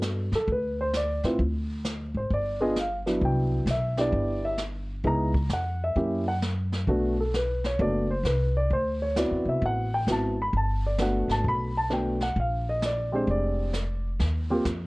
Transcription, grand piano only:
Already playing: B3 D4 F#4 A4
0.35 A4
0.52 B4
0.81 C5
0.97 D5
1.24 C4 E4 F4 B4
2.17 C5
2.34 D5
2.60 B3 D4 F4 G#4 D#5
2.79 F5
3.06 F#3 B3 D4 E4
3.25 G5
3.71 E5
3.98 B3 D4 E4 G4 D5
4.45 E5
5.04 B3 D#4 E4 G#4 A#5
5.53 F#5
5.84 E5
5.96 A#3 C#4 E4 G4
6.28 F#5
6.88 A3 B3 D4 F#4
7.20 A4
7.36 B4
7.66 C#5
7.79 A3 B3 D4 F#4 D5
8.11 C5
8.26 B4
8.57 D5
8.73 C5
9.02 C#5
9.17 B3 C4 E4 F#4 D5
9.49 E5
9.66 F#5
9.94 G5
10.08 B3 C4 E4 F#4
10.12 A5
10.42 B5
10.57 A5
10.87 D5
10.99 A3 B3 D4 F#4 F#5
11.32 A5
11.48 B5
11.77 A5
11.90 A3 B3 D4 F#4 G5
12.23 F#5
12.40 F5
12.69 D#5
12.86 D5
13.12 G#3 C4 D4 G4 C5
13.31 D5
14.50 A#3 C4 F4 G4

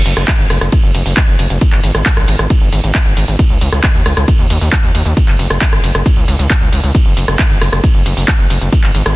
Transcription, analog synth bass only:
0.06 F#1
0.17 F#1
0.39 G#1
0.50 F#1
0.61 F#1
0.83 F#1
0.95 F#1
1.06 F#1
1.28 F#1
1.39 F#1
1.50 F#1
1.73 G#1
1.84 G#1
1.95 G#1
2.17 A#1
2.28 G#1
2.39 G#1
2.61 G#1
2.73 G#1
2.84 G#1
3.06 G#1
3.17 G#1
3.28 G#1
3.50 C#2
3.61 C#2
3.72 C#2
3.95 D#2
4.06 C#2
4.17 C#2
4.39 D#2
4.50 D#2
4.61 D#2
4.84 D#2
4.95 D#2
5.06 D#2
5.28 F#1
5.39 F#1
5.50 F#1
5.72 G#1
5.84 F#1
5.95 F#1
6.17 C#2
6.28 C#2
6.39 C#2
6.61 C#2
6.72 C#2
6.84 C#2
7.06 F#1
7.17 F#1
7.28 F#1
7.50 G#1
7.61 F#1
7.72 F#1
7.95 F#1
8.06 F#1
8.17 F#1
8.39 F#1
8.50 F#1
8.61 F#1
8.84 G#1
8.95 G#1
9.06 G#1

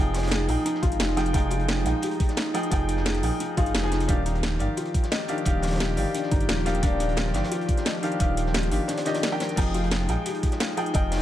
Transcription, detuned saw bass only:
Already playing: F1
0.49 A#1
0.83 G#1
1.00 F1
1.34 F1
1.86 A#1
2.72 F1
3.23 A#1
3.57 G#1
3.75 F1
4.09 D#1
4.60 G1
5.46 D#1
5.97 G1
6.32 G1
6.49 D#1
6.83 D#1
7.34 G1
8.20 D#1
8.72 G1
9.57 F1
10.09 A#1
10.95 F1

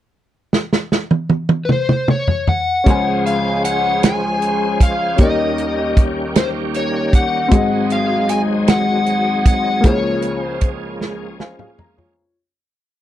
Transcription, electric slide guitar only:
1.65 B4
1.72 C5
2.11 C#5
2.49 F#5
3.26 F5
3.65 F#5
4.04 G#5
4.83 F5
5.21 D#5
6.38 C5
6.77 C#5
7.15 F#5
7.92 F5
8.30 G#5
8.69 F#5
9.47 F#5
9.85 C#5
10.41 C5

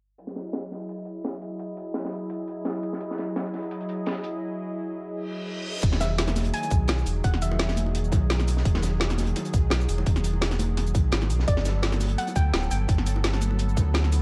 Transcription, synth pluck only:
6.01 E5
6.54 G#5
7.24 F#5
7.42 E5
11.48 D5
12.18 F#5
12.36 G5
12.71 G5

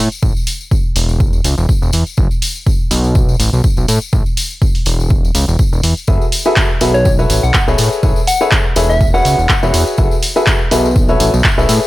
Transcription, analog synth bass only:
0.23 A1
0.96 E1
1.44 C#2
1.58 E1
1.82 E1
1.93 E2
2.18 F#1
2.91 B1
3.40 A1
3.53 B1
3.77 B1
3.88 A2
4.13 A1
4.86 E1
5.35 C#2
5.48 E1
5.72 E1
5.84 E2
6.08 F#1
6.81 B1
7.30 A1
7.43 B1
7.68 B1
7.79 A2
8.03 A1
8.76 E1
9.25 C#2
9.38 E1
9.63 E1
9.74 E2
9.98 F#1
10.71 B1
11.20 A1
11.33 B1
11.58 B1
11.69 A2

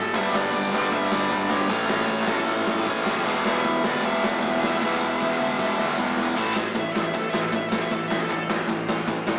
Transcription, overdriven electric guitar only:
0.13 G2 D3 G3 B3 D4
0.72 G2 D3 G3 B3 D4
1.29 G2 D3 G3 B3 D4
1.69 A2 E3 A3 C#4 E4
2.28 A2 E3 A3 C#4 E4
2.87 A2 E3 A3 C#4 E4
3.25 E3 G#3 B3 E4
3.83 E3 G#3 B3 E4
4.43 E3 G#3 B3 E4
4.81 E3 G#3 B3 E4
5.39 E3 G#3 B3 E4
5.99 E3 G#3 B3 E4
6.38 A2 E3 A3
6.56 A2 E3
6.75 A2 E3
6.95 A2 E3
7.15 A2 E3
7.34 A2 E3
7.54 A2 E3
7.73 A2 E3
7.92 A2 E3
8.11 A2 E3
8.31 A2 E3
8.49 A2 E3
8.67 A2 E3
8.88 A2 E3
9.08 A2 E3
9.27 A2 E3

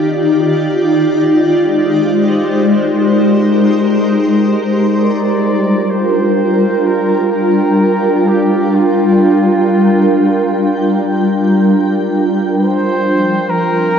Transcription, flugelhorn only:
4.94 D5
5.90 C5
6.87 A#4
7.32 A#4
8.28 G4
8.75 F4
12.54 C5
13.50 A#4

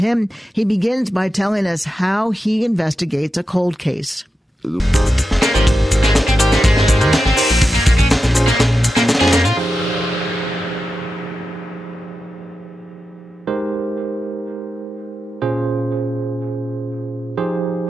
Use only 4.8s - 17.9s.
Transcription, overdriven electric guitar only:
5.43 A#3
5.55 F3
6.04 G#3
6.28 C4
6.40 G4
6.52 G3
6.64 G#3
7.13 C4
7.25 C4
7.74 A#3
7.86 A#3
7.98 C#4
8.47 A#3
8.96 A#3
9.21 G#4
9.33 A#3
9.45 F4

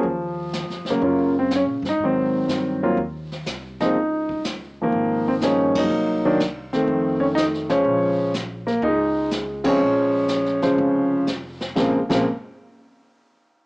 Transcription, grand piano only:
Already playing: F3
0.90 C#3 F#3 A#3
1.02 F#3 A#3 C#4 F4
1.39 C4
1.56 C#4
1.89 D#4
2.04 D#3 F#3 C4
2.83 F#3 A#3 C4 F4
3.81 F3 G#3 A#3 C4 D#4
4.81 D#3 F3 A#3
5.28 C4
5.42 F3 A#3 C#4 D#4 G#4
5.78 F#3 A#3 D#4
6.25 D#3 F#3 A#3 D4
6.73 D#3 A3 C4
7.20 C#4
7.35 D#4
7.69 C#3 F3 G#3 C#4 C5
8.67 A#3
8.83 G#3 D#4
9.64 C#3 F3 G#3 C4 C#4
9.69 F3
10.62 C#3 F3 G#3 C5
11.75 C#3 F3 G#3 A#3 C4
12.09 C#3 F3 G#3 A#3 C4

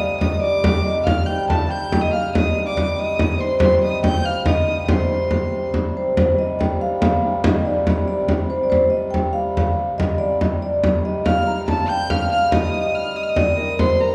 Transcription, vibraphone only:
Already playing: D5
0.19 D#5
0.39 D5
0.84 D#5
1.04 F5
1.26 G5
1.48 A5
1.69 G5
2.01 D#5
2.13 F5
2.33 D#5
2.66 D5
2.77 D5
2.98 D#5
3.38 C5
3.59 C5
3.83 D#5
4.03 G5
4.25 F5
4.46 D#5
4.89 C5
5.97 C5
6.19 C5
6.39 D#5
6.59 G5
6.81 F5
7.45 D#5
7.65 D5
7.87 D#5
8.08 D5
8.50 C5
8.63 D5
8.70 C5
8.90 D#5
9.11 G5
9.33 F5
9.98 D#5
10.18 D5
10.41 D#5
10.62 D5
11.05 D#5
11.26 F5
11.47 A#5
11.69 A5
11.90 G5
12.10 F5
12.33 F5
12.52 D#5
13.16 D#5
13.37 D5
13.57 A#4
13.79 C5
14.00 A#4

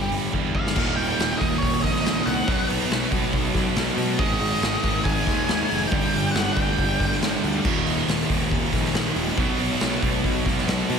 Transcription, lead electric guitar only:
0.56 F5
0.96 G5
1.38 D#5
1.58 C#5
1.83 D#5
2.26 F#5
4.19 D#5
5.04 G#5
5.87 G5
6.31 F#5
6.53 G5

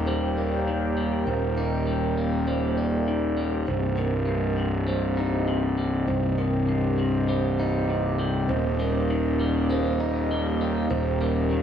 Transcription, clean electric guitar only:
Already playing: D#2 A#3 D#4
0.08 G3
0.38 A#3
0.67 D#3
0.97 G3
1.27 D#2
1.57 D#4
1.87 G3
2.18 A#3
2.48 G3
2.78 A#3
3.08 D#3
3.37 G3
3.67 C2
3.97 C3
4.27 G2
4.58 C3
4.88 G3
5.17 D#4
5.48 C3
5.78 G3
6.08 C2
6.38 C3
6.69 G2
6.98 C3
7.29 G3
7.59 D#4
7.90 C3
8.19 G3
8.49 D#2
8.80 G3
9.10 D#3
9.40 G3
9.70 A#3
10.00 D#4
10.31 G3
10.61 A#3
10.91 D#2
11.22 G3
11.51 D#3

